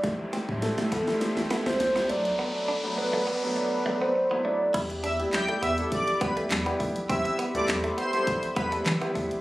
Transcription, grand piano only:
X:1
M:4/4
L:1/16
Q:1/4=102
K:Em
V:1 name="Grand piano"
[G,A,CE]2 z [G,A,CE]3 z [G,A,CE]2 z [G,A,CE]2 z [G,A,CE] [F,A,B,D]2- | [F,A,B,D]2 z [F,A,B,D]3 z [F,A,B,D]2 z [F,A,B,D]2 z [F,A,B,E]2 z | [G,B,DEG]2 z [G,B,DEG]3 z [G,B,DEA]2 z [G,B,DEG]2 z [G,B,DEG]2 z | [G,B,CEG]2 z [G,B,CEA]3 z [G,B,CEA]2 z [G,B,CEA]2 z [G,B,CEG]2 z |]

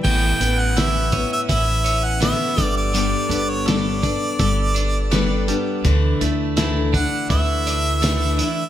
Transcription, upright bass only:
X:1
M:4/4
L:1/8
Q:1/4=83
K:Amix
V:1 name="Upright bass" clef=bass
A,,, A,,,3 A,,,3 G,,,- | G,,, G,,,3 G,,,4 | D,, D,,3 D,,4 |]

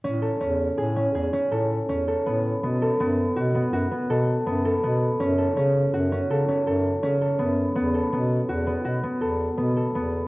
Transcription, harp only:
X:1
M:7/4
L:1/8
Q:1/4=164
K:A
V:1 name="Harp"
C A C2 G C G C A2 C A B,2 | B, A B,2 F B, F B, A2 B, A B,2 | C A C2 F C A C A2 C A B,2 | B, A B,2 F B, F B, A2 B, A B,2 |]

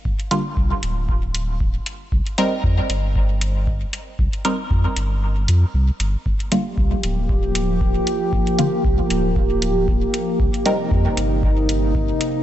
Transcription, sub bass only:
X:1
M:4/4
L:1/8
Q:"Swing 16ths" 1/4=116
K:Gm
V:1 name="Sub bass" clef=bass
G,,, z C,, D,,,4 z | C,, z F,, G,,,4 z | C,, z F,, G,,,2 F,, C,, G,,, | G,,, z C,, D,,,4 z |
G,,, z C,, D,,,4 z | C,, z F,, G,,,4 z |]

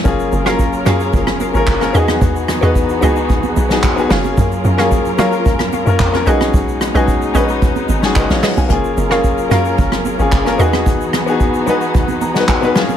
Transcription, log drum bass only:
X:1
M:4/4
L:1/16
Q:1/4=111
K:F#
V:1 name="Log drum bass" clef=bass
F,,,2 F,,,4 F,,2 F,,,3 G,,, F,,,2 =E,,2 | =E,,3 E,,3 C,,4 B,,,4 F,,,2 | F,,2 F,,4 F,2 F,,3 F,, E,,2 B,,,2 | B,,,3 B,,,3 A,,,4 G,,,2 F,,, A,,, z B,,, |
F,,,2 F,,,4 F,,2 F,,,3 G,,, F,,,2 =E,,2 | z16 |]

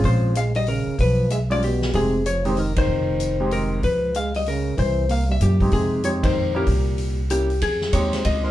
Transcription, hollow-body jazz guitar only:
X:1
M:3/4
L:1/8
Q:"Swing" 1/4=190
K:Fm
V:1 name="Hollow-body jazz guitar"
c2 f e B2 | =B2 =e =d G2 | A2 d c B c- | c4 B2 |
_c2 f e B2 | c2 f =e G2 | A2 d c2 G- | G4 G2 |
A2 d c e c |]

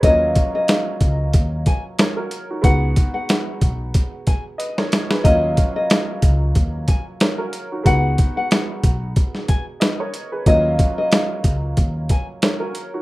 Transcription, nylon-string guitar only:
X:1
M:4/4
L:1/16
Q:"Swing 16ths" 1/4=92
K:Ebm
V:1 name="Nylon-string guitar"
e3 e4- e z2 a z4 z | g3 g4- g z2 a z4 z | e3 e4- e z2 a z4 z | g3 g4- g z2 a z4 z |
e3 e4- e z2 a z4 z |]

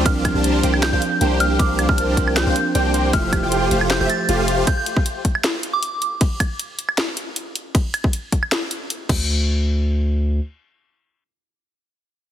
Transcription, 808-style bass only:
X:1
M:4/4
L:1/16
Q:1/4=156
K:F
V:1 name="808-style bass" clef=bass
C,,3 C,,3 C,,3 C,, z2 C,,4 | C,,3 C,,3 C,,3 C,, z2 C,,4 | F,,,3 F,,,3 F,,,3 F,,, z2 F,,,4 | z16 |
z16 | z12 z2 D,,2- | D,,12 z4 | z16 |]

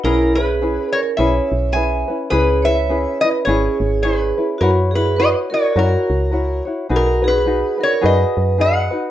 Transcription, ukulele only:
X:1
M:4/4
L:1/8
Q:"Swing" 1/4=105
K:B
V:1 name="Ukulele"
[CEGB] [CEB] [CEGB]2 [CEGB]2 [CEGB] [CEB] | [CEGB] [CEB] [CEGB] [CEB] [CEGB]2 [CEGB] [CEB] | [EFBc] [EFc] [EFBc] [EFc] [EFAc]2 [EFAc] [EFc] | [DFGB] [DFB] [DFGB] [DFB] [DFGB]2 [DFGB] [DFB] |]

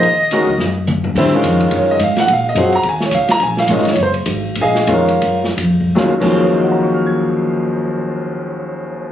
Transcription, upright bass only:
X:1
M:4/4
L:1/8
Q:"Swing" 1/4=208
K:Ebdor
V:1 name="Upright bass" clef=bass
E,,3 D,, G,,4 | E,, z F,,2 G,,2 A,,2 | B,,2 G,,2 E,,2 D,, z | B,,,2 A,,,2 G,,,2 A,,,2 |
B,,,2 F,,2 G,,2 F,,2 | E,, E,,6- E,,- | E,,8 |]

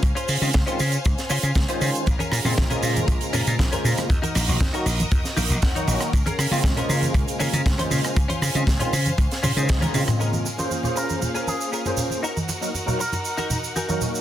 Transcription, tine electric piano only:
X:1
M:4/4
L:1/16
Q:1/4=118
K:Bbm
V:1 name="Tine electric piano"
z3 [E,A,CDF] z [E,A,CDF] z6 z [E,A,DFc]3 | z3 [D,A,B,CF]2 [D,A,B,Fc]8 [D,A,B,Fc]3 | z3 [E,G,B,EG] z [E,G,B,EG] z6 z [E,G,B,EG]3 | z3 [D,A,B,CF]2 [D,A,B,Fc]8 [D,A,B,Fc]3 |
z3 [E,A,CDF] z [E,A,CDF] z4 z [E,A,DAc]3 [D,A,B,CF]2- | [D,A,B,CF]2 z [B,DFAc]2 [B,DFAc]8 [B,DFAc]3 | z3 [G,B,EGB] z [G,B,EGB] z6 z [G,B,EGB]3 |]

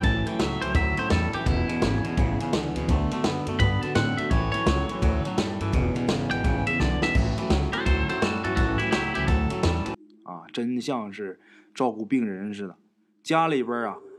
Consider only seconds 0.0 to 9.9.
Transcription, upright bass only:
X:1
M:4/4
L:1/8
Q:"Swing" 1/4=169
K:A
V:1 name="Upright bass" clef=bass
A,,, z C,, C,, D,, z E,, z | E,,, z G,,, z A,,, z C,, D,, | D,, z F,, F,, =G,, z A,, z | A,,, z C,, z D,, z F,, =G,, |
E,,, z G,,, G,,, A,,, z B,,, z | A,,, z C,, z D,, z F,, =G,, | A,,, z C,, C,, D,, z E,, z |]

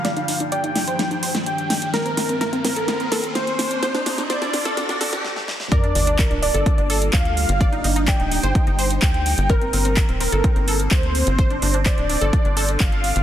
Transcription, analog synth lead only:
X:1
M:4/4
L:1/8
Q:1/4=127
K:Gm
V:1 name="Analog synth lead"
f2 g4 g2 | B3 B3 c2- | c2 d4 z2 | d3 d3 f2- |
f2 g4 g2 | B3 B3 c2- | c2 d4 f2 |]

